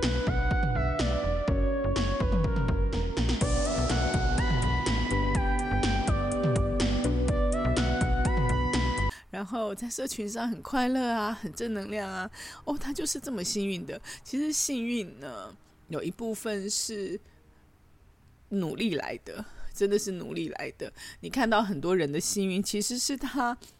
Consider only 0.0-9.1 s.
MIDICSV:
0, 0, Header, 1, 7, 480
1, 0, Start_track
1, 0, Key_signature, 2, "minor"
1, 0, Tempo, 483871
1, 1465, Time_signature, 4, 2, 24, 8
1, 9023, End_track
2, 0, Start_track
2, 0, Title_t, "Analog synth lead"
2, 0, Program_c, 0, 81
2, 28, Note_on_c, 0, 71, 101
2, 267, Note_on_c, 0, 78, 114
2, 282, Note_off_c, 0, 71, 0
2, 741, Note_off_c, 0, 78, 0
2, 746, Note_on_c, 0, 76, 99
2, 987, Note_on_c, 0, 74, 93
2, 1002, Note_off_c, 0, 76, 0
2, 1465, Note_on_c, 0, 73, 100
2, 1480, Note_off_c, 0, 74, 0
2, 1941, Note_off_c, 0, 73, 0
2, 1947, Note_on_c, 0, 73, 90
2, 2185, Note_on_c, 0, 71, 82
2, 2200, Note_off_c, 0, 73, 0
2, 2421, Note_off_c, 0, 71, 0
2, 2427, Note_on_c, 0, 70, 79
2, 3106, Note_off_c, 0, 70, 0
2, 3387, Note_on_c, 0, 74, 94
2, 3625, Note_on_c, 0, 76, 93
2, 3640, Note_off_c, 0, 74, 0
2, 3859, Note_off_c, 0, 76, 0
2, 3865, Note_on_c, 0, 78, 103
2, 4311, Note_off_c, 0, 78, 0
2, 4345, Note_on_c, 0, 83, 111
2, 4568, Note_off_c, 0, 83, 0
2, 4587, Note_on_c, 0, 83, 112
2, 5310, Note_on_c, 0, 79, 109
2, 5325, Note_off_c, 0, 83, 0
2, 5543, Note_off_c, 0, 79, 0
2, 5549, Note_on_c, 0, 79, 105
2, 6029, Note_on_c, 0, 74, 89
2, 6044, Note_off_c, 0, 79, 0
2, 6987, Note_off_c, 0, 74, 0
2, 7226, Note_on_c, 0, 74, 89
2, 7449, Note_off_c, 0, 74, 0
2, 7467, Note_on_c, 0, 76, 85
2, 7689, Note_off_c, 0, 76, 0
2, 7706, Note_on_c, 0, 78, 96
2, 8187, Note_on_c, 0, 83, 101
2, 8202, Note_off_c, 0, 78, 0
2, 8422, Note_off_c, 0, 83, 0
2, 8428, Note_on_c, 0, 83, 108
2, 9023, Note_off_c, 0, 83, 0
2, 9023, End_track
3, 0, Start_track
3, 0, Title_t, "Analog synth pad"
3, 0, Program_c, 1, 89
3, 3383, Note_on_c, 1, 59, 70
3, 3384, Note_on_c, 1, 50, 76
3, 3384, Note_on_c, 1, 66, 82
3, 5048, Note_off_c, 1, 66, 0
3, 5063, Note_on_c, 1, 67, 83
3, 6965, Note_off_c, 1, 67, 0
3, 6984, Note_on_c, 1, 66, 86
3, 9023, Note_off_c, 1, 50, 0
3, 9023, Note_off_c, 1, 59, 0
3, 9023, Note_off_c, 1, 66, 0
3, 9023, End_track
4, 0, Start_track
4, 0, Title_t, "Synth keys"
4, 0, Program_c, 2, 88
4, 0, Note_on_c, 2, 62, 77
4, 0, Note_on_c, 2, 66, 69
4, 0, Note_on_c, 2, 71, 87
4, 1187, Note_off_c, 2, 62, 0
4, 1187, Note_off_c, 2, 66, 0
4, 1187, Note_off_c, 2, 71, 0
4, 1466, Note_on_c, 2, 61, 62
4, 1466, Note_on_c, 2, 66, 58
4, 1466, Note_on_c, 2, 70, 70
4, 3347, Note_off_c, 2, 61, 0
4, 3347, Note_off_c, 2, 66, 0
4, 3347, Note_off_c, 2, 70, 0
4, 3384, Note_on_c, 2, 71, 74
4, 3385, Note_on_c, 2, 62, 65
4, 3385, Note_on_c, 2, 66, 57
4, 5031, Note_off_c, 2, 62, 0
4, 5031, Note_off_c, 2, 66, 0
4, 5031, Note_off_c, 2, 71, 0
4, 5065, Note_on_c, 2, 62, 67
4, 5065, Note_on_c, 2, 67, 61
4, 5065, Note_on_c, 2, 71, 75
4, 6946, Note_off_c, 2, 67, 0
4, 6946, Note_off_c, 2, 71, 0
4, 6947, Note_off_c, 2, 62, 0
4, 6986, Note_on_c, 2, 62, 82
4, 6986, Note_on_c, 2, 66, 75
4, 6986, Note_on_c, 2, 71, 93
4, 8632, Note_off_c, 2, 62, 0
4, 8632, Note_off_c, 2, 66, 0
4, 8632, Note_off_c, 2, 71, 0
4, 8666, Note_on_c, 2, 62, 51
4, 8666, Note_on_c, 2, 66, 46
4, 8666, Note_on_c, 2, 71, 56
4, 9023, Note_off_c, 2, 62, 0
4, 9023, Note_off_c, 2, 66, 0
4, 9023, Note_off_c, 2, 71, 0
4, 9023, End_track
5, 0, Start_track
5, 0, Title_t, "FM bass"
5, 0, Program_c, 3, 39
5, 26, Note_on_c, 3, 35, 102
5, 194, Note_off_c, 3, 35, 0
5, 266, Note_on_c, 3, 35, 97
5, 518, Note_off_c, 3, 35, 0
5, 746, Note_on_c, 3, 35, 94
5, 914, Note_off_c, 3, 35, 0
5, 987, Note_on_c, 3, 35, 91
5, 1154, Note_off_c, 3, 35, 0
5, 1226, Note_on_c, 3, 28, 85
5, 1394, Note_off_c, 3, 28, 0
5, 1465, Note_on_c, 3, 30, 106
5, 1633, Note_off_c, 3, 30, 0
5, 1826, Note_on_c, 3, 30, 97
5, 1910, Note_off_c, 3, 30, 0
5, 1946, Note_on_c, 3, 30, 103
5, 2114, Note_off_c, 3, 30, 0
5, 2185, Note_on_c, 3, 30, 103
5, 2437, Note_off_c, 3, 30, 0
5, 2663, Note_on_c, 3, 30, 103
5, 2831, Note_off_c, 3, 30, 0
5, 2905, Note_on_c, 3, 28, 88
5, 3073, Note_off_c, 3, 28, 0
5, 3146, Note_on_c, 3, 34, 88
5, 3314, Note_off_c, 3, 34, 0
5, 3384, Note_on_c, 3, 35, 99
5, 3553, Note_off_c, 3, 35, 0
5, 3746, Note_on_c, 3, 35, 90
5, 3830, Note_off_c, 3, 35, 0
5, 3866, Note_on_c, 3, 35, 103
5, 4033, Note_off_c, 3, 35, 0
5, 4105, Note_on_c, 3, 35, 94
5, 4357, Note_off_c, 3, 35, 0
5, 4586, Note_on_c, 3, 35, 102
5, 4754, Note_off_c, 3, 35, 0
5, 4826, Note_on_c, 3, 33, 95
5, 4994, Note_off_c, 3, 33, 0
5, 5067, Note_on_c, 3, 31, 99
5, 5402, Note_off_c, 3, 31, 0
5, 5665, Note_on_c, 3, 31, 101
5, 5749, Note_off_c, 3, 31, 0
5, 5786, Note_on_c, 3, 31, 98
5, 5954, Note_off_c, 3, 31, 0
5, 6026, Note_on_c, 3, 31, 98
5, 6278, Note_off_c, 3, 31, 0
5, 6503, Note_on_c, 3, 31, 99
5, 6672, Note_off_c, 3, 31, 0
5, 6744, Note_on_c, 3, 31, 93
5, 6912, Note_off_c, 3, 31, 0
5, 6984, Note_on_c, 3, 35, 99
5, 7321, Note_off_c, 3, 35, 0
5, 7584, Note_on_c, 3, 35, 107
5, 7668, Note_off_c, 3, 35, 0
5, 7704, Note_on_c, 3, 35, 103
5, 7872, Note_off_c, 3, 35, 0
5, 7945, Note_on_c, 3, 35, 92
5, 8197, Note_off_c, 3, 35, 0
5, 8424, Note_on_c, 3, 35, 110
5, 8592, Note_off_c, 3, 35, 0
5, 8665, Note_on_c, 3, 35, 94
5, 8833, Note_off_c, 3, 35, 0
5, 8905, Note_on_c, 3, 31, 86
5, 9023, Note_off_c, 3, 31, 0
5, 9023, End_track
6, 0, Start_track
6, 0, Title_t, "Downlifter"
6, 0, Program_c, 4, 103
6, 3383, Note_on_c, 4, 60, 83
6, 7224, Note_off_c, 4, 60, 0
6, 9023, End_track
7, 0, Start_track
7, 0, Title_t, "Drums"
7, 25, Note_on_c, 9, 38, 116
7, 125, Note_off_c, 9, 38, 0
7, 266, Note_on_c, 9, 36, 85
7, 365, Note_off_c, 9, 36, 0
7, 504, Note_on_c, 9, 36, 90
7, 603, Note_off_c, 9, 36, 0
7, 623, Note_on_c, 9, 45, 92
7, 722, Note_off_c, 9, 45, 0
7, 984, Note_on_c, 9, 38, 113
7, 1083, Note_off_c, 9, 38, 0
7, 1465, Note_on_c, 9, 36, 104
7, 1564, Note_off_c, 9, 36, 0
7, 1943, Note_on_c, 9, 38, 113
7, 2043, Note_off_c, 9, 38, 0
7, 2185, Note_on_c, 9, 36, 85
7, 2285, Note_off_c, 9, 36, 0
7, 2304, Note_on_c, 9, 47, 91
7, 2403, Note_off_c, 9, 47, 0
7, 2423, Note_on_c, 9, 36, 87
7, 2523, Note_off_c, 9, 36, 0
7, 2542, Note_on_c, 9, 45, 89
7, 2641, Note_off_c, 9, 45, 0
7, 2663, Note_on_c, 9, 36, 85
7, 2762, Note_off_c, 9, 36, 0
7, 2902, Note_on_c, 9, 38, 53
7, 3002, Note_off_c, 9, 38, 0
7, 3142, Note_on_c, 9, 38, 88
7, 3241, Note_off_c, 9, 38, 0
7, 3262, Note_on_c, 9, 38, 81
7, 3361, Note_off_c, 9, 38, 0
7, 3383, Note_on_c, 9, 42, 70
7, 3383, Note_on_c, 9, 49, 90
7, 3384, Note_on_c, 9, 36, 107
7, 3482, Note_off_c, 9, 42, 0
7, 3482, Note_off_c, 9, 49, 0
7, 3483, Note_off_c, 9, 36, 0
7, 3623, Note_on_c, 9, 42, 74
7, 3722, Note_off_c, 9, 42, 0
7, 3864, Note_on_c, 9, 38, 121
7, 3864, Note_on_c, 9, 42, 68
7, 3963, Note_off_c, 9, 38, 0
7, 3964, Note_off_c, 9, 42, 0
7, 4104, Note_on_c, 9, 42, 74
7, 4105, Note_on_c, 9, 36, 91
7, 4204, Note_off_c, 9, 36, 0
7, 4204, Note_off_c, 9, 42, 0
7, 4343, Note_on_c, 9, 36, 96
7, 4344, Note_on_c, 9, 42, 75
7, 4443, Note_off_c, 9, 36, 0
7, 4443, Note_off_c, 9, 42, 0
7, 4463, Note_on_c, 9, 45, 97
7, 4563, Note_off_c, 9, 45, 0
7, 4584, Note_on_c, 9, 42, 79
7, 4684, Note_off_c, 9, 42, 0
7, 4824, Note_on_c, 9, 38, 116
7, 4825, Note_on_c, 9, 42, 80
7, 4923, Note_off_c, 9, 38, 0
7, 4924, Note_off_c, 9, 42, 0
7, 5065, Note_on_c, 9, 42, 66
7, 5164, Note_off_c, 9, 42, 0
7, 5305, Note_on_c, 9, 36, 107
7, 5305, Note_on_c, 9, 42, 70
7, 5404, Note_off_c, 9, 36, 0
7, 5404, Note_off_c, 9, 42, 0
7, 5544, Note_on_c, 9, 42, 75
7, 5644, Note_off_c, 9, 42, 0
7, 5785, Note_on_c, 9, 38, 120
7, 5786, Note_on_c, 9, 42, 72
7, 5884, Note_off_c, 9, 38, 0
7, 5885, Note_off_c, 9, 42, 0
7, 6026, Note_on_c, 9, 36, 90
7, 6026, Note_on_c, 9, 42, 74
7, 6125, Note_off_c, 9, 36, 0
7, 6125, Note_off_c, 9, 42, 0
7, 6265, Note_on_c, 9, 42, 77
7, 6365, Note_off_c, 9, 42, 0
7, 6384, Note_on_c, 9, 45, 98
7, 6483, Note_off_c, 9, 45, 0
7, 6504, Note_on_c, 9, 36, 90
7, 6505, Note_on_c, 9, 42, 77
7, 6603, Note_off_c, 9, 36, 0
7, 6604, Note_off_c, 9, 42, 0
7, 6744, Note_on_c, 9, 38, 115
7, 6745, Note_on_c, 9, 42, 80
7, 6843, Note_off_c, 9, 38, 0
7, 6844, Note_off_c, 9, 42, 0
7, 6984, Note_on_c, 9, 42, 67
7, 7083, Note_off_c, 9, 42, 0
7, 7224, Note_on_c, 9, 42, 68
7, 7225, Note_on_c, 9, 36, 107
7, 7323, Note_off_c, 9, 42, 0
7, 7324, Note_off_c, 9, 36, 0
7, 7463, Note_on_c, 9, 42, 75
7, 7562, Note_off_c, 9, 42, 0
7, 7703, Note_on_c, 9, 38, 123
7, 7704, Note_on_c, 9, 42, 73
7, 7803, Note_off_c, 9, 38, 0
7, 7803, Note_off_c, 9, 42, 0
7, 7946, Note_on_c, 9, 36, 92
7, 7946, Note_on_c, 9, 42, 77
7, 8045, Note_off_c, 9, 36, 0
7, 8045, Note_off_c, 9, 42, 0
7, 8184, Note_on_c, 9, 36, 94
7, 8184, Note_on_c, 9, 42, 75
7, 8283, Note_off_c, 9, 36, 0
7, 8284, Note_off_c, 9, 42, 0
7, 8303, Note_on_c, 9, 45, 96
7, 8403, Note_off_c, 9, 45, 0
7, 8424, Note_on_c, 9, 42, 78
7, 8523, Note_off_c, 9, 42, 0
7, 8664, Note_on_c, 9, 38, 114
7, 8665, Note_on_c, 9, 42, 82
7, 8763, Note_off_c, 9, 38, 0
7, 8764, Note_off_c, 9, 42, 0
7, 8904, Note_on_c, 9, 42, 67
7, 9004, Note_off_c, 9, 42, 0
7, 9023, End_track
0, 0, End_of_file